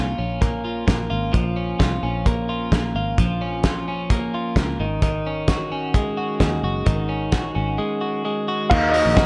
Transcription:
Already playing: C2 A#3 C#4 F4
0.18 A#1 C#4
0.41 A#3, kick, closed hi-hat
0.65 F4
0.87 A#1 A#3, kick, snare, closed hi-hat
1.10 G#1 F4
1.33 A#1 F3, kick, closed hi-hat
1.56 C#4
1.79 C2 F4, kick, snare, closed hi-hat
2.03 A#1 C#4
2.26 A#3, kick, closed hi-hat
2.49 F4
2.72 A#1 A#3, kick, snare, closed hi-hat
2.95 G#1 F4
3.18 A#1 F3, kick, closed hi-hat
3.41 C#4
3.64 F4, kick, snare, closed hi-hat
3.88 C#4
4.10 A#3, kick, closed hi-hat
4.34 F4
4.56 C#2 A#3, kick, snare, closed hi-hat
4.80 G#1 D#3
5.02 D#3, kick, closed hi-hat
5.27 C#4
5.48 F#4, kick, snare, closed hi-hat
5.72 C#4
5.94 G#3, kick, closed hi-hat
6.17 F#4
6.40 D#2 G#3, kick, snare, closed hi-hat
6.63 F#1 F#4
6.86 G#1 D#3, kick, closed hi-hat
7.09 C#4
7.32 A#1 F#4, kick, snare, closed hi-hat
7.55 G#1 C#4
7.78 G#3
8.01 F#4
8.25 G#3
8.48 F#4
8.70 D#2 D#3 D#4 F#4 A#4 D#5 F5, kick, crash
8.91 A#3 D#4 F#4 A#4 D#5, open hi-hat
9.05 A#1
9.14 D#4 F#4 A#4 D#5, kick, snare, closed hi-hat

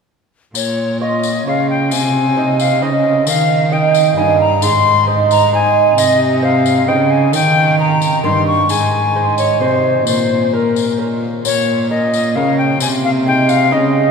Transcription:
0.54 A#2 C#5, tambourine
1.00 C#4 F4 C#5 D#5
1.23 tambourine
1.46 C#3 C#4 F4 C#5 F5
1.70 G5
1.91 C3 G#5, tambourine
2.37 C4 D#4 D#5
2.60 F5, tambourine
2.81 C#3 C4 D#4 D#5
3.27 D#3 F5, tambourine
3.72 A#3 D#4 D#5 G5
3.95 tambourine
4.17 G2 A#3 D#4 D#5 G#5
4.41 A#5
4.62 G#2 C6, tambourine
5.07 C4 D#4 D#5
5.31 A#5, tambourine
5.53 C4 D#4 D#5 G#5
5.97 C3 D#5, tambourine
6.42 C4 D#4 D#5 F5
6.66 tambourine
6.88 C#3 C4 D#4 D#5 G5
7.11 G#5
7.33 D#3 G5, tambourine
7.78 A#3 D#4 D#5 A#5
8.02 tambourine
8.23 G2 A#3 D#4 D#5 C6
8.47 C#6
8.69 G#2 G#5, tambourine
9.15 G#3 D#4 C5
9.38 C#5, tambourine
9.60 C3 G#3 D#4 C5
10.06 A#2 C5, tambourine
10.53 C#4 A#4
10.76 tambourine
10.98 C#4 A#4
11.45 A#2 C#5, tambourine
11.90 C#4 A#4 D#5
12.14 tambourine
12.35 C#3 C#4 A#4 F5
12.58 G5
12.80 C3 G#5, tambourine
13.04 F5
13.26 G#3 D#4 D#5 G5
13.49 F5, tambourine
13.71 C#3 G#3 D#4 D#5

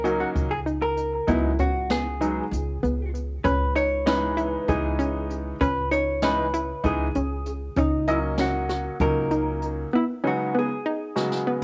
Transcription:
Already playing: C#2 A#4
0.04 F#3 A#3 C#4 D#4 F#4, closed hi-hat
0.20 F#4
0.36 C#2, kick, closed hi-hat
0.51 G#4
0.66 D#4, closed hi-hat
0.82 A#4
0.97 closed hi-hat
1.27 C#2 F#3 G#3 B3 D#4 E4, kick, closed hi-hat
1.59 C#4 F#4, kick, closed hi-hat
1.90 B3 G#4, snare, closed hi-hat
2.21 F#3 G#3 B3 D#4, closed hi-hat
2.51 C#2, closed hi-hat
2.83 C#2 B3, closed hi-hat
3.15 closed hi-hat
3.44 C#2 C#4 B4, kick, closed hi-hat
3.76 D#4 C#5, closed hi-hat
4.06 E3 G#3 B3 C#4 D#4 B4, snare, closed hi-hat
4.37 E4, closed hi-hat
4.68 C#2 E3 G#3 B3 D#4 G#4, kick, closed hi-hat
4.99 C#4, closed hi-hat
5.30 closed hi-hat
5.61 C#2 C#4 B4, kick, closed hi-hat
5.91 D#4 C#5, closed hi-hat
6.22 E3 G#3 B3 C#4 D#4 B4, snare, closed hi-hat
6.54 E4, closed hi-hat
6.84 C#2 E3 G#3 B3 D#4 G#4, kick, closed hi-hat
7.15 C#2 C#4, closed hi-hat
7.46 closed hi-hat
7.76 C#2 C#4 D#4, kick, closed hi-hat
8.07 F#3 A#3 C#4 E4 D#5, closed hi-hat
8.38 C#4 F#4, snare, closed hi-hat
8.69 F#4, snare, closed hi-hat
9.00 C#2 F#3 A#3 C#4 D#4 A#4, kick, closed hi-hat
9.31 D#4, closed hi-hat
9.62 closed hi-hat
9.93 B3 E4
10.24 C#3 F#3 G#3 B3 C#4 D#4 F#4
10.55 B3
10.59 G#4
10.86 D#4
11.16 C#3 F#3 G#3 B3 F#4, snare
11.32 snare
11.47 B3

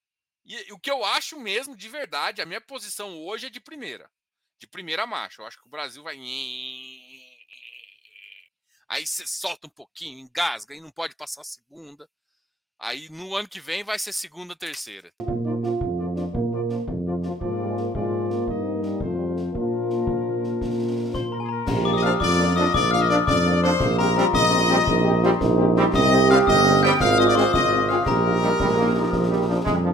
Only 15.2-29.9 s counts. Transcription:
15.26 A#2 F4, concert bass drum
15.45 F3 A#3 D#4 F4 D5
15.63 F3 A#3 F4 D5, snare
15.81 F2, concert bass drum
15.99 F3 A#3 F4 D5
16.16 F3 A#3 D4 F4 D5, snare
16.33 A#2 A#3, concert bass drum
16.52 F3 A#3 F4 D5
16.69 F3 A#3 F4 D5, snare
16.88 F2, concert bass drum
17.06 F3 A#3 F4 D5
17.22 F3 A#3 F4 D5, snare
17.40 G#2 F3 A#3 F4 D5, concert bass drum
17.60 G3
17.69 G#3
17.77 A#3, snare
17.95 G#2 F3 G#3 A#3 F4 D5, concert bass drum
18.30 A#3, snare
18.47 G2 A#3 D#4 D#5, concert bass drum
18.63 C4
18.75 A#3
18.83 G3, snare
19.00 F2 F3 A3 C4 F4 C5, concert bass drum
19.18 G3
19.27 G3
19.35 A3, snare
19.52 F3 A#3 D4 F4, concert bass drum
19.56 A#2 A#4
19.90 snare
20.07 A#2, concert bass drum
20.44 snare
20.61 A#2, concert bass drum, snare
21.13 A#2 C5 C6, concert bass drum, snare
21.31 A#4 A#5
21.40 G#4 G#5
21.49 A#4 A#5
21.67 A#1 G4, concert bass drum, snare, crash
21.85 F3 A#3 D4 D5 D6
21.93 D#5 D#6
22.02 F3 A#3 D4 F5 F6, snare
22.19 F2 F4 D5 D6, concert bass drum, snare
22.38 F3 A#3 D4
22.55 F3 A#3 D4 D#5 D#6
22.59 D4
22.72 A#1 D5 D6, concert bass drum, snare
22.91 F3 A#3 D4 F5 F6
22.99 D#5 D#6
23.08 F3 A#3 D4 D5 D6, snare
23.26 F2 D4 D5 D6, concert bass drum, snare
23.45 F3 A#3 D4
23.62 F3 A#3 D4 C5 C6, snare
23.80 A#1 F4, concert bass drum, snare, crash
23.98 G3 C4 G4 A#4 A#5
24.16 G3 C4 G4 A#4 A#5, snare
24.33 A#1 D#5 D#6, concert bass drum, snare
24.52 G3 C4 G4
24.70 G3 C4 G4
24.87 A#1 D#4, concert bass drum, snare
25.04 G3 C4 G4
25.22 G3 C4 F4 G4, snare
25.41 A#1 D#4, concert bass drum, snare
25.58 G3 C4 G4
25.75 G3 C4 G4, snare
25.92 C2 G4 D#5 D#6, concert bass drum, snare, crash
26.11 G3 C4 G4
26.29 G3 C4 G4 F5 F6, snare
26.47 G1 D#5 D#6, concert bass drum, snare
26.64 G3 C4 G4
26.83 G3 C4 G4 G5 G6
27.00 G#1 F4 F5 F6, concert bass drum, snare
27.18 G#3 C4 F4 D#5 D#6
27.27 D5 D6
27.35 G#3 C4 F4 C5 C6, snare
27.53 G#1 D#5 D#6, concert bass drum, snare
27.72 G#3 C4 F4
27.88 G#3 C4 F4 F5 F6, snare
28.04 A#1 G4 A#4 A#5, concert bass drum, snare, crash
28.27 G3 A#3 D#4
28.42 G3 A#3 D#4, snare
28.60 A#1 G3, concert bass drum, snare
28.69 G#3
28.77 G3 A#3 D#4
28.95 F3 G3 A#3 D#4
29.13 A#1, concert bass drum, snare
29.29 G3
29.33 F3 A#3 D4
29.48 F3 A#3 D4
29.64 F2 G#3, concert bass drum, snare
29.75 G3
29.84 F3 A#3 D4

